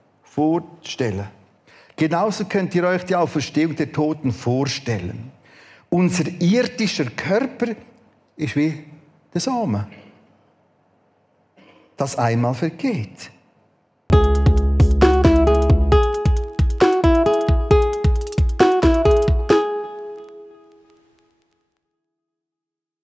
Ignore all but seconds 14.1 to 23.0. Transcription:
14.13 C#2 G#4, kick, closed hi-hat
14.24 closed hi-hat
14.35 closed hi-hat
14.46 C#2, kick, closed hi-hat
14.57 closed hi-hat
14.80 C#2, kick, open hi-hat
14.91 closed hi-hat
15.02 F#4, snare, closed hi-hat
15.13 closed hi-hat
15.25 C#2 E4, kick, snare, closed hi-hat
15.36 closed hi-hat
15.47 G#4, closed hi-hat
15.55 closed hi-hat
15.62 closed hi-hat
15.69 C#2, kick
15.92 G#4, kick, closed hi-hat
16.03 closed hi-hat
16.14 closed hi-hat
16.25 kick, closed hi-hat
16.37 closed hi-hat
16.59 kick, closed hi-hat
16.70 closed hi-hat
16.81 F#4, snare, closed hi-hat
16.93 closed hi-hat
17.04 E4, kick, closed hi-hat
17.15 closed hi-hat
17.26 G#4, closed hi-hat
17.34 closed hi-hat
17.41 closed hi-hat
17.49 kick
17.71 G#4, kick, closed hi-hat
17.82 closed hi-hat
17.93 closed hi-hat
18.04 kick, closed hi-hat
18.16 closed hi-hat
18.21 closed hi-hat
18.27 closed hi-hat
18.32 closed hi-hat
18.38 kick, closed hi-hat
18.49 closed hi-hat
18.60 F#4, snare, closed hi-hat
18.72 closed hi-hat
18.83 E4, kick, snare, closed hi-hat
18.94 closed hi-hat
19.05 G#4, kick, closed hi-hat
19.11 closed hi-hat
19.16 closed hi-hat
19.22 closed hi-hat
19.28 kick
19.50 G#4, snare

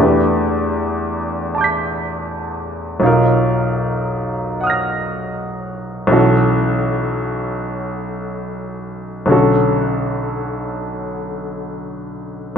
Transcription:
Already playing: E2
0.00 A3 D4 G4 B4
1.55 A5 D6
1.61 G6 B6
3.00 B1 F#3 D#4
3.04 F4 A#4
4.61 F#5 D#6
4.67 F6 A#6
6.07 B1 E3 C#4
6.12 F#4 A4
9.26 B1 D3 C#4
9.31 F#4 A4

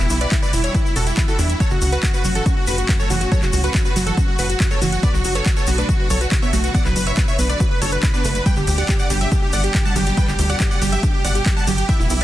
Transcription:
Already playing: B2 E3 G3 E4 G4
0.10 B1 B3 E4, open hi-hat, shaker
0.21 B4 D5 E5, closed hi-hat, shaker
0.32 E3 E4, kick, clap, closed hi-hat, shaker
0.42 B4 D5 E5, shaker
0.53 E1 E4, open hi-hat, shaker
0.63 D4 E4 C#5, closed hi-hat, shaker
0.74 E4 B4, kick, closed hi-hat, shaker
0.85 E4 E5, shaker
0.96 E1 B3 F#4 A4, open hi-hat, shaker
1.07 E4 E5, closed hi-hat, shaker
1.17 E3 E4, kick, clap, closed hi-hat, shaker
1.28 E4 F#4 A4, shaker
1.39 E2 D4 E4, open hi-hat, shaker
1.50 E4 E5, closed hi-hat, shaker
1.60 A2 C#3 F#3 C#4 F#4 A4 C#5, kick, closed hi-hat, shaker
1.70 F#1 C#3 F#4, shaker
1.82 C#2 C#3 F#4, open hi-hat, shaker
1.92 F#4 B4, closed hi-hat, shaker
2.03 F#2 F#4, kick, clap, closed hi-hat, shaker
2.14 F#4 B4, shaker
2.24 F#1 F#3 F#4, open hi-hat, shaker
2.35 E3 F#4 A4, closed hi-hat, shaker
2.46 C#4 F#4, kick, closed hi-hat, shaker
2.57 F#4
2.67 F#1 C#3 F#4 B4, open hi-hat, shaker
2.78 F#4, closed hi-hat, shaker
2.88 F#2 F#4, kick, clap, closed hi-hat, shaker
2.99 F#3 A4 C#5, shaker
3.10 F#1 E3 F#4, open hi-hat, shaker
3.21 F#4, closed hi-hat, shaker
3.32 F#3 A4 C#5, kick, closed hi-hat, shaker
3.42 F#1 C#3 F#4, clap, shaker
3.53 C#2 C#3 F#4, open hi-hat, shaker
3.64 F#4 B4, closed hi-hat, shaker
3.74 F#2 F#4, kick, clap, closed hi-hat, shaker
3.85 F#4 B4, shaker
3.96 F#1 F#3 F#4, open hi-hat, shaker
4.07 E3 F#4 A4, closed hi-hat, shaker
4.17 C#4 F#4, kick, closed hi-hat, shaker
4.28 F#4
4.39 F#1 C#3 F#4 B4, open hi-hat, shaker
4.49 F#4, closed hi-hat, shaker
4.60 F#2 F#4, kick, clap, closed hi-hat, shaker
4.71 F#3 A4 C#5, shaker
4.82 F#1 E3 F#4, open hi-hat, shaker
4.92 F#4, closed hi-hat, shaker
5.03 B2 D3 B3 D4 B4 D5, kick, closed hi-hat, shaker
5.14 B1 F#3 F#4, shaker
5.24 F#1 F#3 F#4, open hi-hat, shaker
5.35 A4 B4 C#5, closed hi-hat, shaker
5.46 B2 F#4, kick, clap, closed hi-hat, shaker
5.57 A4 B4 C#5, shaker
5.67 B1 B3 F#4, open hi-hat, shaker
5.78 A3 D4 B4, closed hi-hat, shaker
5.89 F#4, kick, closed hi-hat, shaker
5.99 F#4 B4
6.10 B1 F#3 A4 C#5, open hi-hat, shaker
6.21 F#4 B4, closed hi-hat, shaker
6.32 B2 F#4, kick, clap, closed hi-hat, shaker
6.42 B3 C#5 E5, shaker
6.53 B1 A3 F#4, open hi-hat, shaker
6.64 F#4 B4, closed hi-hat, shaker
6.74 B3 D5 F#5, kick, closed hi-hat, shaker
6.85 B1 F#3 B4, clap, shaker
6.96 F#1 F#3 B4, open hi-hat, shaker
7.07 B4 C#5 E5, closed hi-hat, shaker
7.17 B2 B4, kick, clap, closed hi-hat, shaker
7.28 B4 C#5 E5, shaker
7.39 B1 B3 B4, open hi-hat, shaker
7.49 A3 B4 D5, closed hi-hat, shaker
7.60 F#4 B4, kick, closed hi-hat, shaker
7.71 B4
7.82 F#1 F#3 A4 C#5, open hi-hat, shaker
7.92 B4, closed hi-hat, shaker
8.03 B2 B4, kick, clap, closed hi-hat, shaker
8.14 B3 D4 B4, shaker
8.24 F#1 A3 B4, open hi-hat, shaker
8.35 B4, closed hi-hat, shaker
8.46 B2 G3 G4 B4 G5, kick, closed hi-hat, ride, shaker
8.56 G1 D3 G4, shaker
8.67 D2 D3 G4, open hi-hat, ride, shaker
8.78 G4 D5 F#5, closed hi-hat, shaker
8.89 G2 G4, kick, clap, closed hi-hat, ride, shaker
8.99 G4 D5 F#5, shaker
9.10 G1 G3 G4, open hi-hat, ride, shaker
9.21 F#3 G4 E5, closed hi-hat, shaker
9.32 D4 G4, kick, closed hi-hat, ride, shaker
9.42 G4
9.53 G1 D3 D5 F#5, open hi-hat, ride, shaker
9.63 G4, closed hi-hat, shaker
9.74 G2 G4, kick, clap, closed hi-hat, ride, shaker
9.85 G3 F#5 A5, shaker
9.96 G1 F#3 G4, open hi-hat, ride, shaker
10.07 G4, closed hi-hat, shaker
10.17 G3 B4 G5, kick, closed hi-hat, ride, shaker
10.28 G1 D3 G4, clap, shaker
10.39 D2 D3 G4, open hi-hat, ride, shaker
10.49 G4 D5 F#5, closed hi-hat, shaker
10.60 G2 G4, kick, clap, closed hi-hat, ride, shaker
10.71 G4 D5 F#5, shaker
10.82 G1 G3 G4, open hi-hat, ride, shaker
10.92 F#3 G4 E5, closed hi-hat, shaker
11.03 D4 G4, kick, closed hi-hat, ride, shaker
11.14 G4
11.24 G1 D3 D5 F#5, open hi-hat, ride, shaker
11.35 G4, closed hi-hat, shaker
11.46 G2 G4, kick, clap, closed hi-hat, ride, shaker
11.57 G3 F#5 A5, shaker
11.67 G1 F#3 G4, open hi-hat, ride, shaker
11.78 G4, closed hi-hat, shaker
11.89 B2 E3 G3 E4 G4 E5, kick, closed hi-hat, ride, shaker
11.99 E1 B3 E4, shaker
12.10 B1 B3 E4, open hi-hat, ride, shaker

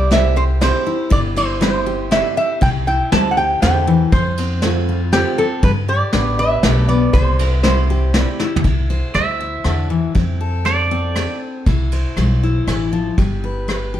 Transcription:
Already playing: C2 G3 E4 G4 D5
0.11 G3 C4 E4 G4 C5 E5, snare, ride
0.36 G4 C5
0.61 C3 C4 E4 G4 C5, snare, ride
0.86 E4
1.10 G1 C3 D5, kick, ride
1.36 E4 C5, ride
1.61 G3 C4 E4 G4 C5, snare, ride
1.86 G4
2.11 C3 C4 E4 G4 D5 E5, snare, ride
2.37 E4 E5
2.61 C2 C3 G5, kick, ride
2.87 E4 G5
3.11 D2 G3 C4 E4 G4 C5 A5, snare, ride
3.31 F#5
3.37 G4 G5
3.62 E2 D3 C4 E4 G4 C5 G5, snare, ride
3.87 E3
4.12 F2 F3 C5, kick, ride
4.37 C4, ride
4.62 A3 C4 F4 A4 C5, snare, ride
4.89 F4
5.12 C3 C4 F4 G4 A4 C5, snare, ride
5.38 C4 A4
5.63 G2 G3 B4, kick, ride
5.88 G4 D5
6.13 A1 B3 D4 G4 B4, snare, ride
6.39 B4 E5
6.63 B1 A3 B3 D4 G4 B4, snare, ride
6.88 B3 D5
7.13 C2 C3 C5, kick, ride
7.39 E4, ride
7.63 G3 C4 E4 G4 C5, snare, ride
7.90 G4
8.14 C3 C4 E4 G4 D5, snare, ride
8.40 E4, snare
8.56 floor tom
8.64 C2 C3 E4, kick, ride
8.90 C5, ride
9.14 D2 G3 E5, cross-stick, ride
9.40 E4
9.64 E2 D3, cross-stick, ride
9.90 E3
10.15 F2 F3 C4, kick, ride
10.41 A4
10.65 A3 D5, cross-stick, ride
10.91 C4
11.16 C3, cross-stick, ride
11.66 C2 C3 E4, kick, ride
11.92 C5, ride
12.17 B1 G3, cross-stick, ride
12.43 E4
12.67 A1 E3, cross-stick, ride
12.93 F3
13.18 G1 G3 G4, kick, ride
13.44 B4
13.68 D4, cross-stick, ride
13.94 G4

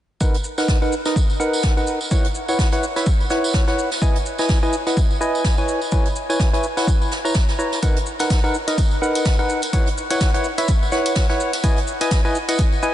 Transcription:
0.20 D#4 A#4 B4 F#5, kick, tambourine, shaker
0.34 closed hi-hat, tambourine
0.44 shaker
0.58 D#4 A#4 B4 F#5, snare, tambourine
0.68 kick, snare, tambourine, shaker
0.82 D#4 A#4 B4 F#5, tambourine
0.92 shaker
1.05 D#4 A#4 B4 D#5, snare, tambourine
1.16 kick, tambourine, shaker
1.30 tambourine
1.40 D#4 A#4 B4 F#5, shaker
1.53 tambourine
1.63 kick, snare, shaker
1.77 D#4 A#4 B4 F#5, tambourine
1.87 shaker
2.01 tambourine
2.11 E4 B4 C#5 F#5, kick, tambourine, shaker
2.24 closed hi-hat, tambourine
2.35 shaker
2.48 E4 B4 C#5 F#5, tambourine
2.59 kick, snare, tambourine, shaker
2.72 E4 B4 C#5 F#5, closed hi-hat, tambourine
2.83 shaker
2.96 E4 B4 C#5 E5, snare, tambourine
3.06 kick, tambourine, shaker
3.20 tambourine
3.30 E4 B4 C#5 F#5, snare, shaker
3.44 tambourine
3.53 kick, snare, tambourine, shaker
3.67 E4 B4 C#5 F#5, snare, tambourine
3.79 shaker
3.91 snare, tambourine
4.02 E4 B4 D#5 G#5, kick, tambourine, shaker
4.15 closed hi-hat, tambourine
4.26 shaker
4.38 E4 B4 D#5 G#5, snare, tambourine
4.49 kick, snare, tambourine, shaker
4.63 E4 B4 D#5 G#5, tambourine
4.73 shaker
4.86 E4 B4 D#5 F#5, snare, tambourine
4.97 kick, tambourine, shaker
5.11 tambourine
5.21 E4 B4 D#5 G#5, shaker
5.35 tambourine
5.44 kick, snare, tambourine, shaker
5.57 E4 B4 C#5 G#5, tambourine
5.68 shaker
5.82 tambourine
5.92 E4 B4 C#5 G#5, kick, tambourine, shaker
6.05 closed hi-hat, tambourine
6.16 shaker
6.29 E4 B4 C#5 G#5, tambourine
6.40 kick, snare, shaker
6.53 E4 B4 C#5 G#5, closed hi-hat, tambourine
6.63 shaker
6.77 E4 B4 C#5 F#5, snare, tambourine
6.87 kick, shaker
7.01 tambourine
7.11 snare, shaker
7.25 E4 B4 C#5 A#5, tambourine
7.34 kick, snare, shaker
7.48 snare, tambourine
7.59 E4 B4 C#5 A#5, shaker
7.72 snare, tambourine
7.83 D#4 A#4 B4 F#5, kick, closed hi-hat, tambourine, shaker
7.96 closed hi-hat, tambourine
8.06 shaker
8.19 D#4 A#4 B4 F#5, snare, closed hi-hat, tambourine
8.30 kick, snare, closed hi-hat, tambourine, shaker
8.44 D#4 A#4 B4 F#5, tambourine
8.54 shaker
8.67 D#4 A#4 B4 D#5, snare, closed hi-hat, tambourine
8.78 kick, closed hi-hat, tambourine, shaker
8.91 tambourine
9.02 D#4 A#4 B4 F#5, shaker
9.15 closed hi-hat, tambourine
9.25 kick, snare, closed hi-hat, tambourine, shaker
9.39 D#4 A#4 B4 F#5, tambourine
9.49 shaker
9.62 closed hi-hat, tambourine
9.73 E4 B4 C#5 F#5, kick, closed hi-hat, tambourine, shaker
9.86 closed hi-hat, tambourine
9.98 shaker
10.10 E4 B4 C#5 F#5, closed hi-hat, tambourine
10.20 kick, snare, closed hi-hat, tambourine, shaker
10.34 E4 B4 C#5 F#5, closed hi-hat, tambourine
10.44 shaker
10.58 E4 B4 C#5 E5, snare, closed hi-hat, tambourine
10.68 kick, closed hi-hat, tambourine, shaker
10.83 tambourine
10.92 E4 B4 C#5 F#5, snare, shaker
11.06 closed hi-hat, tambourine
11.15 kick, snare, closed hi-hat, tambourine, shaker
11.29 E4 B4 C#5 F#5, snare, tambourine
11.40 shaker
11.53 snare, closed hi-hat, tambourine
11.64 E4 B4 D#5 G#5, kick, closed hi-hat, tambourine, shaker
11.77 closed hi-hat, tambourine
11.87 shaker
12.01 E4 B4 D#5 G#5, snare, closed hi-hat, tambourine
12.11 kick, snare, closed hi-hat, tambourine, shaker
12.25 E4 B4 D#5 G#5, tambourine
12.35 shaker
12.48 E4 B4 D#5 F#5, snare, closed hi-hat, tambourine
12.58 kick, closed hi-hat, tambourine, shaker
12.72 tambourine
12.83 E4 B4 D#5 G#5, shaker

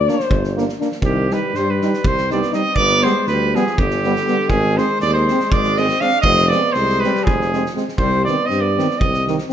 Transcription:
Already playing: D5
0.08 A#3 D4 C5, snare
0.20 snare
0.29 G1, kick
0.44 snare
0.56 A#3 D4, snare
0.69 snare
0.79 A#3 D4, snare
0.92 snare
1.02 C2 D#3 G4, kick
1.31 G3 D#4 B4, snare
1.53 G2 G3 C5, snare
1.69 G3 B4
1.81 G3 D#4, snare
1.93 snare
2.04 C2 G3 C5, kick
2.18 snare
2.30 G3 B3 D#4 D5, snare
2.42 snare
2.51 G3 D#4 D#5, snare
2.57 C4
2.75 G1 B3 D5, kick
3.02 G3 B3 C5, snare
3.06 G#3
3.27 D2 G3 B4, snare
3.55 F3 G3 B3 G#4, snare
3.67 snare
3.78 G1 D3 G4, kick
3.91 snare
4.04 G3 B3, snare
4.16 snare
4.27 G3 B3, snare
4.49 G#1 D#3 G#4, kick
4.77 G#3 C4 C5, snare
5.00 D#2 G#3 D5, snare
5.13 G#3 C5
5.28 G#3 C4, snare
5.40 snare
5.51 G#1 G#3 D5, kick
5.64 snare
5.77 G#3 C4 D#5, snare
5.89 snare
6.00 G#3 C4 D4 F5, snare
6.21 F1 C4 D#5, kick
6.38 snare
6.49 C4 D5, snare
6.53 G#3 B3
6.72 C2 C5, snare
6.77 G#3
6.89 snare
7.00 G#3 C4 B4, snare
7.05 G3
7.15 snare
7.24 F1 F3 G#4, kick
7.41 snare
7.52 G#3 C4, snare
7.66 snare
7.75 G#3 C4, snare
7.88 snare
7.98 C2 G3 C5, kick
8.25 D#3 B3 C4 D5, snare
8.46 C4 D#5
8.50 G2, snare
8.61 B3 D5
8.77 D#3 C4, snare
8.90 snare
8.99 C2 C4 D#5, kick
9.14 snare
9.26 D#3 C4, snare
9.38 snare
9.48 C4, snare

